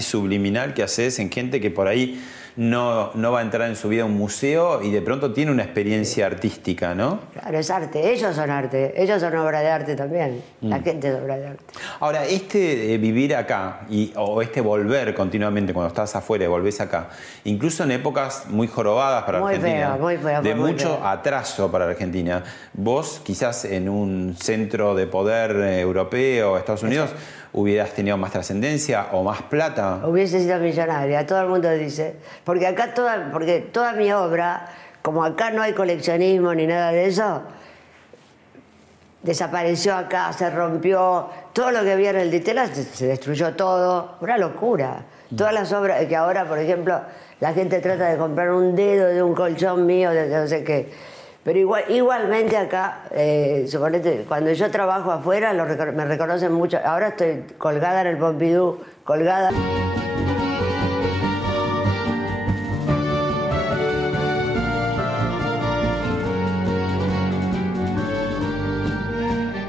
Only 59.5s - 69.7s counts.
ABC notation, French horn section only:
X:1
M:4/4
L:1/16
Q:1/4=143
K:F#phr
V:1 name="French horn section"
^A4 A3 B A2 B4 A2 | _B2 d4 B2 G2 z6 | d6 e2 F4 F4 | =f4 e3 d f2 d4 A2 |
^A4 A3 B A2 F2 G2 F2 | c4 _B6 B4 G2 |]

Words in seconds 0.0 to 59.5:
subliminal que haces en gente que por ahí no, no va a entrar en su vida a un museo y de pronto tiene una experiencia artística, ¿no? Claro, es arte. Ellos son arte. Ellos son obra de arte también. La gente es obra de arte. Ahora, este eh, vivir acá y, o este volver continuamente cuando estás afuera y volvés acá, incluso en épocas muy jorobadas para Muy Argentina, feo, muy feo, de muy mucho atraso para Argentina, vos quizás en un centro de poder eh, europeo, Estados Unidos, hubieras tenido más trascendencia o más plata. Hubiese sido millonaria, todo el mundo dice. Porque acá toda, porque toda mi obra, como acá no hay coleccionismo ni nada de eso, desapareció acá, se rompió, todo lo que había en el Ditela se, se destruyó todo, una locura. Todas las obras, que ahora, por ejemplo, la gente trata de comprar un dedo de un colchón mío, de no sé qué. Pero igual, igualmente acá, eh, suponete, cuando yo trabajo afuera, lo recono- me reconocen mucho. Ahora estoy colgada en el Pompidou, colgada